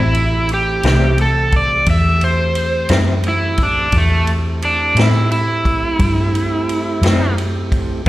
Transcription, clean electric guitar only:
0.85 1.06 A2 soft
0.85 1.06 G3 medium
0.85 1.05 C4 medium
0.85 1.05 E4 medium
2.90 3.11 A2 medium
2.90 3.11 G3 medium
2.90 3.11 C4 medium
2.90 3.11 E4 medium
4.97 5.18 A2 soft
4.97 5.18 G3 medium
4.97 5.18 C4 medium
4.97 5.18 E4 medium
7.04 7.25 A2 medium
7.04 7.25 G3 medium
7.04 7.24 C4 medium
7.04 7.24 E4 medium

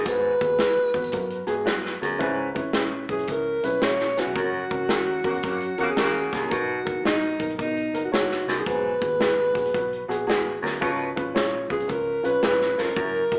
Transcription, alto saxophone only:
0.08 1.68 B4 loud
3.11 3.33 G#4 medium
3.31 3.67 A#4 medium
3.65 3.85 B4 medium
3.84 4.21 C#5 loud
4.20 5.80 F#4 loud
5.80 5.84 F#4 medium
5.89 5.97 G#4 medium
5.99 6.48 G#4 medium
6.51 7.01 F#4 medium
7.06 7.55 D#4 medium
7.61 8.01 D#4 medium
8.05 8.12 F#4 medium
8.14 8.54 F#4 medium
8.59 8.68 G#4 medium
8.67 10.28 B4 medium
11.72 11.93 G#4 medium
11.91 12.28 A#4 medium
12.26 12.44 B4 loud
12.46 12.83 B4 loud
12.81 13.39 A#4 medium

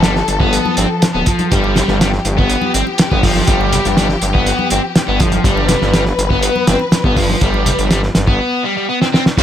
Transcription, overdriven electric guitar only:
0.04 0.14 G3 medium
0.41 0.76 B3 loud
0.78 0.88 C4 medium
1.15 1.26 B3 medium
1.27 1.50 F3 medium
1.51 1.99 G3 medium
2.01 2.11 G3 medium
2.38 2.73 B3 loud
2.75 2.84 C4 medium
3.11 3.23 B3 medium
3.24 3.47 F3 medium
3.48 3.96 G3 loud
3.97 4.07 G3 medium
4.34 4.70 B3 loud
4.71 4.81 C4 medium
5.08 5.20 B3 medium
5.20 5.44 F3 medium
5.45 5.93 G3 loud
5.94 6.04 G3 medium
6.31 6.67 B3 loud
6.68 6.78 C4 medium
7.05 7.16 B3 medium
7.17 7.40 F3 medium
7.41 7.89 G3 loud
7.91 8.01 G3 medium
8.28 8.63 B3 loud
8.64 8.74 G3 loud
8.77 8.87 G3 medium
8.89 8.99 B3 medium
9.01 9.07 C4 medium
9.13 9.23 C4 loud
9.38 9.42 G3 medium

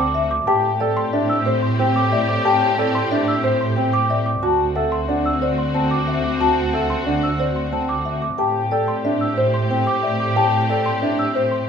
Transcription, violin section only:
0.00 0.26 C4 medium
0.00 0.26 F#4 medium
0.48 4.23 C4 medium
0.48 4.23 G4 medium
4.43 8.18 C4 medium
4.43 8.18 F#4 medium
8.39 11.68 C4 medium
8.39 11.68 G4 medium

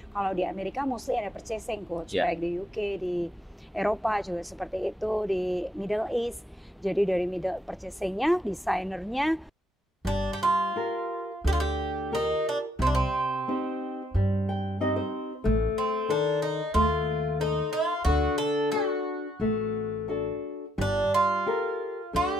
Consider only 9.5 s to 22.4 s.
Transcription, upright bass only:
10.05 10.27 G1 medium
11.44 12.32 D2 medium
12.79 13.01 C2 medium
14.14 14.99 G2 medium
15.45 15.66 A1 medium
16.75 17.60 D#2 medium
18.05 18.27 D2 medium
19.40 20.30 A1 medium
20.78 21.01 G1 medium
22.14 22.40 D2 medium

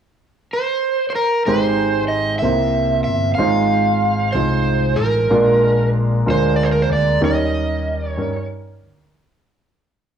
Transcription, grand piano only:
1.46 2.39 G#2 medium
1.46 2.28 G#3 medium
1.46 2.29 D#4 medium
1.46 2.29 G4 medium
1.46 2.29 C5 medium
2.42 3.35 C3 medium
2.42 3.24 A#3 medium
2.42 3.24 E4 soft
2.42 3.25 G4 soft
2.42 3.25 C5 medium
3.38 4.31 G#2 medium
3.38 4.20 G#3 medium
3.38 4.20 D#4 medium
3.38 4.21 F4 medium
3.38 4.21 C5 medium
4.34 5.16 G#3 medium
4.34 5.17 D#4 soft
4.34 5.16 F4 medium
4.34 5.17 C5 medium
5.30 6.22 A#2 medium
5.30 6.12 G#3 medium
5.30 6.12 D4 medium
5.30 6.12 F4 medium
5.30 6.12 A#4 medium
6.26 7.08 G#3 medium
6.26 7.08 D4 medium
6.26 7.08 F4 medium
6.26 7.08 A#4 medium
7.21 8.13 D#3 medium
7.21 8.03 G3 medium
7.21 8.03 C#4 medium
7.21 8.03 D#4 medium
7.21 8.03 A#4 medium
8.17 8.99 G3 medium
8.17 8.99 C#4 medium
8.17 8.99 D#4 medium
8.17 9.00 A#4 medium

